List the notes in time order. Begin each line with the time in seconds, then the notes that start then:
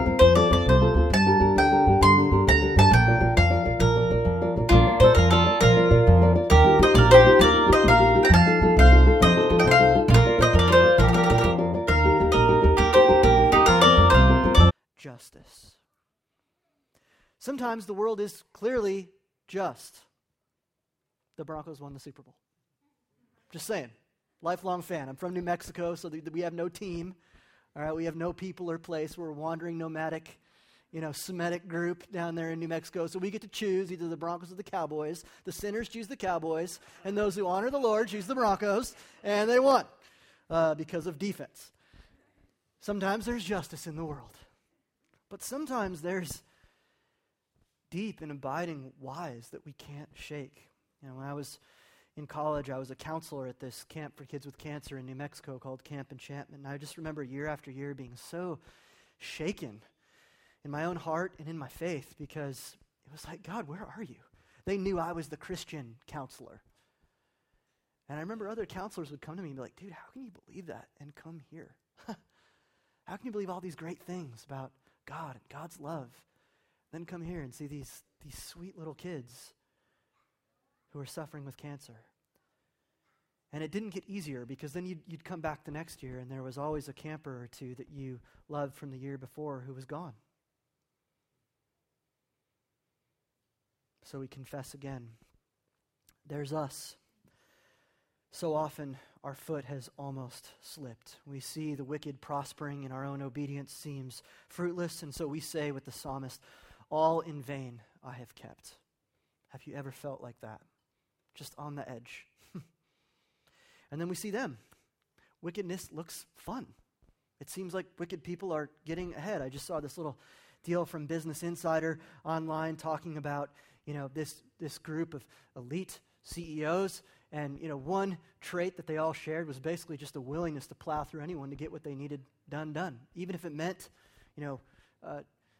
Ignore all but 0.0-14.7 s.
Already playing: F5
0.06 F2 C4 F4 A#4
0.19 F2 F3 C5
0.35 C4 F4 A4 D5
0.50 F2 C4 F4 A4 D5
0.66 C2 C3 C5
0.81 C4 F4 A4
0.94 D2 C4 F4 A4
1.10 G2 G3 A5
1.26 D4 G4 A#4
1.40 G2 D4 G4 A#4
1.56 D2 D3 G5
1.71 D4 G4 A#4
1.86 G2 D4 G4 A#4
2.01 G2 D3 C6
2.18 D4 G4 A#4
2.31 G2 D4 G4 A#4
2.47 D2 D3 A#5
2.62 D4 G4 A#4
2.76 G2 D4 G4 A#4 A5
2.91 A#1 A#3 G5
3.07 F4 A#4 D5
3.21 A#1 F4 A#4 D5
3.36 F2 F3 F5
3.50 F4 A#4 D5
3.65 A#1 F4 A#4 D5
3.79 A#1 F3 A#4
3.96 F4 A#4 D5
4.10 A#1 F4 A#4 D5
4.25 F2 F3
4.41 F4 A#4 D5
4.56 A#1 F4 A#4 D5
4.69 A#1 D4 F4
4.74 A#3
4.87 F4 A#4 D5
5.00 A#2 F4 A4 A#4 C5 D5
5.15 F2 F3 F4 A#4
5.31 F4 A4 A#4 D5
5.46 F4 A#4 D5
5.60 A#1 F3 F4 A#4
5.77 F4 A#4 D5
5.90 A#2 F4 A#4 D5
6.07 F2 F3
6.21 F4 A#4 D5
6.35 F4 A#4 D5
6.50 D#2 D#3 G4 A#4
6.64 D#4 F4 G4
6.79 D#3 D#4 F4 G4 D#5
6.83 C5
6.94 A#1 A#3 A#4 D5
7.09 D#4 F4 G4 C5
7.14 G4
7.24 D#4 F4 G4
7.39 D#2 A#3 D5
7.43 A#4
7.53 D#4 F4 G4
7.66 D#3 D#4 F4 G4
7.73 C5 D#5
7.83 A#1 A#3
7.88 A#4 F5
7.99 D#4 F4 G4
8.14 D#4 F4 G4
8.23 G5 A#5
8.29 F2 F3
8.34 F5 A5
8.46 D#4 F4 A4
8.61 F3 D#4 F4 A4
8.77 C2 C3 C5 F5
8.92 D#4 F4 A4
9.06 D#4 F4 A4
9.20 F2 C3 C5 D#5
9.36 D#4 F4 A4
9.50 F3 D#4 F4 A4
9.59 D#5 G5
9.64 C2 C3 C5
9.71 F5
9.79 D#4 F4 A4
9.95 D#4 F4 A4
10.08 A#1 A#3 F4
10.14 A#4
10.25 F4 A#4 D5
10.39 A#2 F4 A#4 C5 D5 D#5
10.53 F2 F3 A#4
10.59 D5
10.68 F4 A#4 D5
10.72 C5
10.83 F4 A#4 D5
10.98 A#1 F3 F4 A#4
11.03 G4
11.08 A#4
11.13 F4 G4 A#4 D5
11.17 G4
11.24 G4 A#4
11.30 A#2 F4 G4 A#4 D5
11.38 G4 A#4
11.43 F2 F3 A#4
11.58 F4 A#4 D5
11.74 F4 A#4 D5
11.87 D#2 D#3 A#4 F5
12.04 D#4 G4 A#4
12.20 D#2 D#4 G4 A#4
12.32 A#1 A#3 A#4 D#5
12.49 D#4 G4 A#4
12.61 D#2 D#4 G4 A#4
12.77 D#2 A#3 G4 A#4
12.93 D#4 G4 A#4 C5
13.08 D#2 D#4 G4 A#4
13.23 A#1 A#3 G4 A#4
13.37 D#4 G4 A#4
13.52 D#2 D#4 G4 A#4
13.66 F2 F3 F4 A#4
13.81 C4 F4 A#4 D5
13.97 F2 C4 F4 A#4
14.10 C2 C5
14.14 C3 F4
14.29 C4 F4 A#4
14.44 F2 C4 F4 A#4
14.55 F2 D5
14.60 F3 A4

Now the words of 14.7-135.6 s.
justice? Sometimes the world is clearly just. The Broncos won the Super Bowl. Just saying. Lifelong fan. I'm from New Mexico, so we have no team. All right, we have no people or place. We're wandering nomadic you know, Semitic group down there in New Mexico. So we get to choose either the Broncos or the Cowboys. The sinners choose the Cowboys, and those who honor the Lord choose the Broncos, and they won uh, because of defense. Sometimes there's justice in the world, but sometimes there's deep and abiding whys that we can't shake. You know, when I was in college, I was a counselor at this camp for kids with cancer in New Mexico called Camp Enchantment. And I just remember year after year being so shaken in my own heart and in my faith because it was like, God, where are you? They knew I was the Christian counselor. And I remember other counselors would come to me and be like, dude, how can you believe that and come here? how can you believe all these great things about God and God's love? Then come here and see these, these sweet little kids who are suffering with cancer. And it didn't get easier because then you'd, you'd come back the next year and there was always a camper or two that you loved from the year before who was gone. So we confess again. There's us. So often our foot has almost slipped. We see the wicked prospering and our own obedience seems fruitless, and so we say with the psalmist, All in vain I have kept. Have you ever felt like that? Just on the edge. and then we see them. Wickedness looks fun. It seems like wicked people are getting ahead. I just saw this little deal from Business Insider online talking about, you know, this, this group of elite CEOs. And, you know, one trait that they all shared was basically just a willingness to plow through anyone to get what they needed done, done, even if it meant, you know, uh,